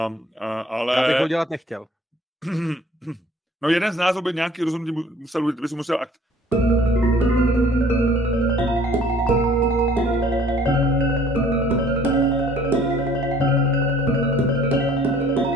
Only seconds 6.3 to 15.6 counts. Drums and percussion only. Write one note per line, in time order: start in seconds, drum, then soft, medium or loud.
6.52 kendang high soft
6.52 kendang low soft
6.87 kendang slap soft
7.05 kendang slap soft
7.21 kendang slap soft
7.21 kendang high soft
7.56 kendang slap soft
8.59 kendang slap soft
8.59 kendang low soft
8.94 kendang slap soft
8.94 kendang high soft
9.29 kendang high soft
9.29 kendang low soft
9.63 kendang high soft
9.79 kendang slap soft
9.97 kendang slap soft
9.97 kendang high soft
10.32 kendang slap soft
11.36 kendang slap soft
11.36 kendang low soft
11.71 kendang slap soft
11.71 kendang high soft
11.71 kendang low soft
12.05 kendang high soft
12.05 kendang low soft
12.39 kendang slap soft
12.56 kendang slap soft
12.72 kendang slap soft
12.72 kendang high soft
13.06 kendang slap soft
14.07 kendang slap soft
14.07 kendang low soft
14.39 kendang slap soft
14.39 kendang high soft
14.39 kendang low soft
14.71 kendang high soft
14.71 kendang low soft
14.88 kendang slap soft
15.05 kendang slap soft
15.05 kendang high soft
15.21 kendang slap soft
15.36 kendang slap soft
15.36 kendang high soft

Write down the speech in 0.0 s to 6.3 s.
a, ale... Já bych ho dělat nechtěl. no jeden z nás by nějaký rozhodnutí musel, by musel